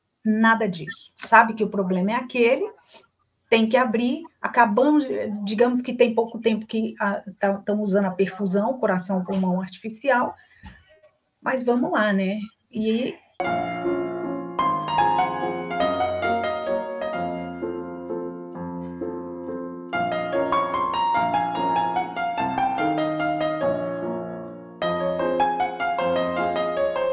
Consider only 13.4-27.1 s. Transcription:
X:1
M:3/4
L:1/16
Q:1/4=147
K:Bbm
V:1 name="Grand piano"
f12 | c'3 b a2 g4- g f | e2 g2 f2 e2 d3 e | f12- |
f8 z4 | f2 e2 d2 d'2 c'2 b2 | f2 a2 b2 a2 g2 f2 | =a2 =g2 f2 e2 f2 e2 |
d12 | e2 d2 c2 a2 g2 f2 | c2 e2 f2 e2 d2 c2 |]
V:2 name="Grand piano"
B,,,4 [F,DF]4 [F,DF]4 | A,,,4 [F,CA]4 [F,CA]4 | G,,4 [G,B,B]4 [G,B,B]4 | F,,4 [F,C=A]4 [F,CA]4 |
F,,4 [F,C=A]4 [F,CA]4 | B,,,4 [F,DB]8 | B,,,4 [F,DB]8 | C,,4 [E,E=A]8 |
B,,,4 [F,B,B]8 | F,,4 [F,CA]8 | F,,4 [F,CA]8 |]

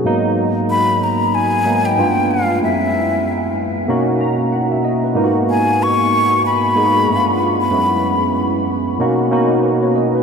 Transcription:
X:1
M:4/4
L:1/16
Q:"Swing 16ths" 1/4=94
K:G#m
V:1 name="Flute"
z4 b2 a2 g3 =g3 =f2 | e6 z8 z2 | z2 g2 c'4 b6- b b- | b4- b z8 z3 |]
V:2 name="Tine electric piano"
F z12 z3 | z8 z2 a2 f e d B- | B z12 z3 | z12 B c d B |]
V:3 name="Tine electric piano"
[G,,F,A,B,D]6 z4 [G,,F,A,B,D]2 [=G,,=A,B,=D=F]4 | [F,,G,A,B,CE]6 z2 [B,,A,CDF]2 z6 | [G,,A,B,D^EF]6 z4 [G,,A,B,DG]2 [=G,,=A,B,=D=E=F]4 | [F,,G,B,CE]6 z2 [B,,A,CDF]2 [B,,A,CDF]4 z2 |]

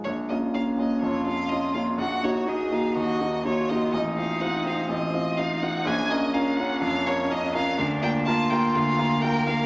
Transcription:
X:1
M:4/4
L:1/8
Q:1/4=124
K:Bbm
V:1 name="Violin"
d e f e d f e f | g d e f e2 d e | e f g f e2 f g | a e f g f d e f |
[K:Bb] f g a g f2 g f |]
V:2 name="Cello"
z4 F4 | G2 A2 G2 F2 | E4 C2 E2 | D8 |
[K:Bb] D2 F4 B2 |]
V:3 name="Grand piano"
B,,, [B,DF] [B,DF] [B,DF] F,, [B,DF] [B,DF] [B,DF] | B,,, [B,EG] [B,EG] [B,EG] E,, [B,EG] [B,EG] [B,EG] | =A,,, [CF] [CF] [CF] A,,, [CF] [CF] [CF] | B,,, [DFB] [DFB] [DFB] F,, [DFB] [DFB] [DFB] |
[K:Bb] D,, [B,FB] [B,FB] [B,FB] D,, [B,FB] [B,FB] [B,FB] |]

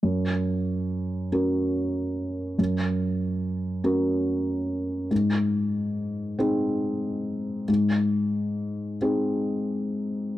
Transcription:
X:1
M:6/8
L:1/8
Q:3/8=47
K:Gblyd
V:1 name="Felt piano"
G,,3 [DGB]3 | G,,3 [DGB]3 | A,,3 [CEA]3 | A,,3 [CEA]3 |]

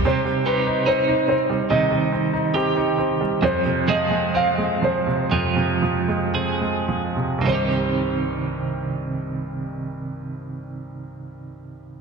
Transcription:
X:1
M:4/4
L:1/16
Q:1/4=60
K:Cm
V:1 name="Grand piano"
c2 =B2 c2 c2 e4 G4 | c2 e2 f2 c8 z2 | c16 |]
V:2 name="Clean electric guitar"
C,2 [CEG]2 E4 E,4 G4 | F,,2 [A,CA]2 C4 F,4 A4 | [C,E,CEG]16 |]
V:3 name="Grand piano" clef=bass
C, G, C E C E C G, C, G, C E C E C G, | F,, C, F, A, C A, F, C, F,, C, F, A, C A, F, C, | [C,,G,,E,G,CG]16 |]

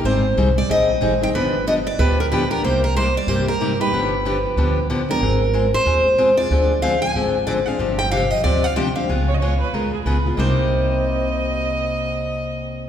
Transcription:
X:1
M:4/4
L:1/16
Q:"Swing" 1/4=186
K:Cm
V:1 name="Steel-string acoustic guitar"
c4 z2 d2 e6 g2 | =B4 e2 d2 B2 _B2 =B2 _B2 | c2 B2 c2 d2 c2 B4 =B2- | =B12 z2 _B2- |
B6 c8 d2- | d4 f2 a6 d2 f2- | f2 g2 f2 e2 d2 f2 g2 f2- | f12 z4 |
c16- | c16 |]
V:2 name="Violin"
z16 | z16 | z16 | z16 |
z16 | z16 | z16 | z2 _d e d2 _c2 B2 A2 c4 |
e16- | e16 |]
V:3 name="Steel-string acoustic guitar"
[E,G,CEA]2 z2 [E,G,CEA]2 z2 [E,G,CEA]2 z2 [E,G,CEA]2 [CEA]2 | [D,F,=B,DG]2 z2 [D,F,B,DG]2 z2 [D,F,B,DG]2 z2 [D,F,B,DG]2 [B,DG]2 | [C,G,B,EG]2 z2 [C,G,B,EG]2 z2 [C,G,B,EG]2 z2 [C,G,B,EG]2 [B,EG]2 | [D,F,=B,DG]2 z2 [D,F,B,DG]2 z2 [D,F,B,DG]2 z2 [D,F,B,DG]2 [B,DG]2 |
[A,CFA]2 z2 [A,CFA]2 z2 [A,CFA]2 z2 [A,CFA]2 [CFA]2 | [D,F,CDA]2 z2 [D,F,CDA]2 z2 [D,F,CDA]2 z2 [D,F,CDA]2 [CDA]2 | [C,F,CDG]2 z2 [C,F,CDG]2 z2 [C,F,CDG]2 z2 [C,F,CDG]2 [CDG]2 | [_D,A,_CFA]2 z2 [D,A,CFA]2 z2 [D,A,CFA]2 z2 [D,A,CFA]2 [CFA]2 |
[C,G,B,EG]16- | [C,G,B,EG]16 |]
V:4 name="Upright bass" clef=bass
A,,,4 C,,4 B,,,4 A,,,4 | G,,,8 D,,8 | C,,8 G,,8 | G,,,8 D,,8 |
A,,,8 E,,8 | D,,8 A,,,8 | G,,,8 D,,8 | _D,,8 E,,4 D,,4 |
C,,16- | C,,16 |]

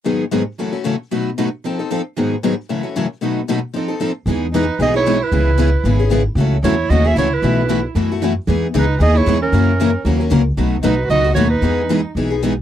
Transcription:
X:1
M:4/4
L:1/8
Q:"Swing" 1/4=228
K:E
V:1 name="Clarinet"
z8 | z8 | z8 | z8 |
z2 B2 d c2 B- | B4- B z3 | z2 c2 d e c B- | B3 z4 z |
z2 B2 d c2 ^A- | ^A4- A z3 | z2 B2 d2 c B- | B3 z4 z |]
V:2 name="Violin"
z8 | z8 | z8 | z8 |
z2 D2 G E2 E- | E4- E z3 | z2 E2 F G E E- | E3 z4 z |
z2 D2 G E2 C- | C4- C z3 | z2 D2 F2 F D- | D3 z4 z |]
V:3 name="Steel-string acoustic guitar"
[G,,D,F,B,DG] z [G,,D,F,B,DG] z [F,CEA] z [F,CEA] z | [B,,F,A,DFB] z [B,,F,A,DFB] z [=F,=C_EA] z [F,CEA] z | [G,,D,F,B,DG] z [G,,D,F,B,DG] z [F,CEA] z [F,CEA] z | [B,,F,A,DFB] z [B,,F,A,DFB] z [=F,=C_EA] z [F,CEA] z |
[E,G,B,DG] z [E,G,B,DG] z [E,G,B,DG] z [E,G,B,DG] z | [C,G,B,EG] z [C,G,B,EG] z [C,G,B,EG] z [C,G,B,EG] z | [C,F,CEA] z [C,F,CEA] z [C,F,CEA] z [C,F,CEA] z | [B,,E,A,EFB] z [B,,E,A,EFB] z [B,,E,A,EFB] z [B,,E,A,EFB] z |
[E,G,B,DG] z [E,G,B,DG] z [E,G,B,DG] z [E,G,B,DG] z | [F,CE^A] z [F,CEA] z [F,CEA] z [F,CEA] z | [B,,F,A,DFB] z [B,,F,A,DFB] z [B,,F,A,DFB] z [B,,F,A,DFB] z | [E,G,B,DG] z [E,G,B,DG] z [E,G,B,DG] z [E,G,B,DG] z |]
V:4 name="Steel-string acoustic guitar"
[G,,D,F,B,DG] z [G,,D,F,B,DG] z [F,,C,E,A,CF] [E,A,CF] [F,,C,E,A,CF] z | [B,,F,A,DF] z [B,,F,A,DF] z [=F,=C_EA] [CEA] [F,CEA] z | [G,,D,F,B,DG] z [G,,D,F,B,DG] z [F,,C,E,A,CF] [E,A,CF] [F,,C,E,A,CF] z | [B,,F,A,DF] z [B,,F,A,DF] z [=F,=C_EA] [CEA] [F,CEA] z |
[E,B,DG] z [E,B,DG] z [E,B,DG] [B,DG] [E,B,DG] z | [C,E,B,CG] z [C,E,B,CG] z [C,E,B,CG] [B,CG] [C,E,B,CG] z | [C,E,A,CF] z [C,E,A,CF] z [C,E,A,CF] [A,CF] [C,E,A,CF] z | [B,,E,A,EF] z [B,,E,A,EF] z [B,,E,A,EF] [A,EF] [B,,E,A,EF] z |
[E,B,DG] z [E,B,DG] z [E,B,DG] [B,DG] [E,B,DG] z | [C,E,^A,CF] z [C,E,A,CF] z [C,E,A,CF] [A,CF] [C,E,A,CF] z | [B,,F,A,DF] z [B,,F,A,DF] z [B,,F,A,DF] [A,DF] [B,,F,A,DF] z | [E,B,DG] z [E,B,DG] z [E,B,DG] [B,DG] [E,B,DG] z |]
V:5 name="Upright bass" clef=bass
z8 | z8 | z8 | z8 |
E,,4 B,,,4 | C,,4 G,,,4 | C,,2 E,,2 D,,2 C,,2 | B,,,4 F,,4 |
E,,2 C,,2 D,,2 E,,2 | F,,4 D,,2 C,,2 | B,,,2 B,,,2 C,,2 D,,2 | E,,4 B,,,4 |]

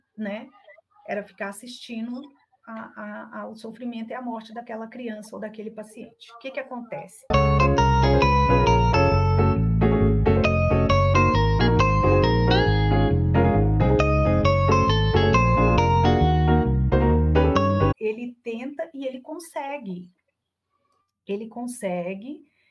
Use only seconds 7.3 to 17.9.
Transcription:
X:1
M:4/4
L:1/16
Q:"Swing" 1/4=135
K:Db
V:1 name="Clean electric guitar"
d2 c2 B2 A2 _c4 B2 =A2- | =A4 z8 e4 | d2 c2 B2 A2 c4 B2 A2- | A4 z8 e4 |
d2 c2 =A2 _A2 c4 B2 G2- | G4 z8 d4 |]
V:2 name="Grand piano"
[=Ag]2 [DF_Ad] z3 [DFAd] [DFAc] z2 [DFA_c] [DFAB] z2 [DFAd] z | z2 [=A,DG=A] z3 [A,DG_A] [=A,DG_A] z2 [=A,DG=A] [A,DGc] z2 [A,DGA] z | z2 [B,EGB] z3 [B,EGB] [B,EGB] z2 [CEGA] [CEGA] z2 [CEGB] z | z2 [A,DFA] z3 [A,DFB] [A,DFA] z2 [A,CEA] [A,CEA] z2 [A,CEA] z |
z2 [=A,DG=A] z3 [A,DGA] [A,DGA] z2 [B,=DF_A] [B,DFA] z2 [B,DFA] z | z2 [B,EGB] z3 [B,EGc] [B,EGB] z2 [DE=G=B] [DEG=A] z2 [DEGB] z |]
V:3 name="Grand piano" clef=bass
D,6 z2 D,6 z2 | z16 | z8 A,,6 z2 | A,,6 z2 A,,6 z2 |
z8 B,,6 z2 | E,6 z2 E,6 z2 |]
V:4 name="Fingered electric bass" clef=bass
D,,4 C,,4 D,,2 _C,,2 B,,,2 F,,,2 | G,,,4 =A,,,4 _A,,,2 G,,,2 F,,,2 F,,,2 | G,,,4 A,,,2 B,,,2 A,,,2 G,,,2 B,,,4 | A,,,4 F,,,4 A,,,2 C,,2 D,,2 F,,,2 |
G,,,4 A,,,2 G,,,2 B,,,2 B,,,2 F,,,4 | E,,4 C,,2 D,,2 E,,4 =G,,2 =G,,,2 |]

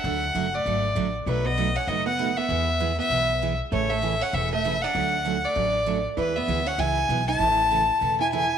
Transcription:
X:1
M:4/4
L:1/8
Q:"Swing" 1/4=196
K:A
V:1 name="Fiddle"
f3 d4 z | B ^d2 f d f2 e- | e3 e4 z | c e2 f e e2 f- |
f3 d4 z | B e2 f g3 a- | a4- a g g2 |]
V:2 name="Hollow-body jazz guitar"
D3 A,4 z | F, B,2 C B, B,2 B,- | B,3 B,4 z | A, A,2 C A, A,2 D- |
D3 A,4 z | E, B,2 C E3 E- | E4- E E E2 |]
V:3 name="Steel-string acoustic guitar"
[D,F,A,DF] z [D,F,A,DF] z [D,F,A,DF] z [D,F,A,DF] z | [B,,F,A,^DF] z [B,,F,A,DF] z [B,,F,A,DF] z [B,,F,A,DF] z | [E,G,B,EG] z [E,G,B,EG] z [E,G,B,EG] z [E,G,B,EG] z | [C,E,A,CG] z [C,E,A,CG] z [C,E,A,CG] z [C,E,A,CG] z |
[D,F,A,CF] z [D,F,A,CF] z [D,F,A,CF] z [D,F,A,CF] z | [E,G,B,EG] z [E,G,B,EG] z [E,G,B,EG] z [E,G,B,EG] z | [C,E,A,CG] z [C,E,A,CG] z [C,E,A,CG] z [C,E,A,CG] z |]
V:4 name="Upright bass" clef=bass
D,,2 F,,,2 G,,,2 A,,,2 | B,,,4 F,,,4 | E,,4 B,,,4 | A,,,4 E,,,4 |
D,,4 A,,,4 | E,,2 D,,2 C,,2 B,,,2 | A,,,4 E,,,4 |]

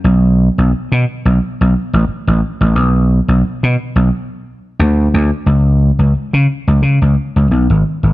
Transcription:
X:1
M:4/4
L:1/16
Q:"Swing 16ths" 1/4=88
K:C#phr
V:1 name="Slap bass" clef=bass
B,,,3 B,,, z B,, z B,,, z B,,, z A,,, z A,,, z A,,, | B,,,3 B,,, z B,, z B,,, z4 D,,2 D,, z | C,,3 C,, z C, z C,, C, C,, z C,, B,,, G,,, z G,,, |]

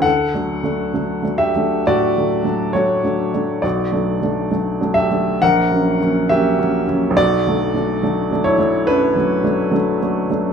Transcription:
X:1
M:4/4
L:1/8
Q:1/4=68
K:Bm
V:1 name="Upright piano"
[Af]3 [Ge] [Fd]2 [Fc]2 | [Fd]3 [Ge] [^Af]2 [Ge]2 | [Fd]3 [Ec] [DB]2 z2 |]
V:2 name="Upright piano"
(3D,, [F,A,D] [F,A,D] (3[F,A,D] [F,A,D] [F,A,D] (3A,, [F,A,D] [F,A,D] (3[F,A,D] [F,A,D] [F,A,D] | (3B,,, [F,A,D] [F,A,D] (3[F,A,D] [F,A,D] [F,A,D] (3^A,,, [F,^A,C] [F,A,C] (3[F,A,C] [F,A,C] [F,A,C] | (3B,,, [F,A,D] [F,A,D] (3[F,A,D] [F,A,D] [F,A,D] (3F,, [F,A,D] [F,A,D] (3[F,A,D] [F,A,D] [F,A,D] |]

